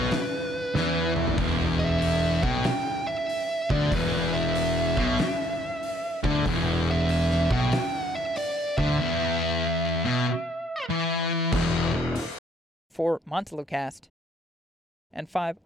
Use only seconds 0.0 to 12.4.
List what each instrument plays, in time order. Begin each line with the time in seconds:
Already playing: picked electric bass B1, distorted electric guitar B2, lead electric guitar B4
0.11 snare, open hi-hat
0.75 picked electric bass E2, distorted electric guitar E3, snare
1.16 mid tom
1.27 floor tom
1.37 picked electric bass E1, distorted electric guitar E2, kick, open hi-hat
1.79 lead electric guitar E5
2.02 open hi-hat
2.42 picked electric bass B1, distorted electric guitar B2, lead electric guitar G5, kick
2.64 snare, open hi-hat
3.07 lead electric guitar E5
3.29 open hi-hat
3.70 picked electric bass D2, distorted electric guitar D3, lead electric guitar D5, kick
3.92 picked electric bass E1, distorted electric guitar E2, lead electric guitar B4, kick, open hi-hat
4.33 lead electric guitar E5
4.55 open hi-hat
4.97 picked electric bass B1, distorted electric guitar B2, kick
5.19 snare, open hi-hat
5.83 open hi-hat
6.24 picked electric bass D2, distorted electric guitar D3, kick
6.45 picked electric bass E1, distorted electric guitar E2, kick, open hi-hat
6.91 lead electric guitar E5
7.09 open hi-hat
7.31 snare
7.50 picked electric bass B1, distorted electric guitar B2, lead electric guitar G5, kick
7.72 snare, open hi-hat
7.98 lead electric guitar F#5
8.15 lead electric guitar E5
8.36 lead electric guitar D5, open hi-hat
8.78 picked electric bass D2, distorted electric guitar D3, lead electric guitar E5, kick
8.99 distorted electric guitar E2
10.05 distorted electric guitar B2
10.90 distorted electric guitar E3
11.52 picked electric bass E1, distorted electric guitar E2, kick, crash
11.94 picked electric bass E1, distorted electric guitar E2
12.15 open hi-hat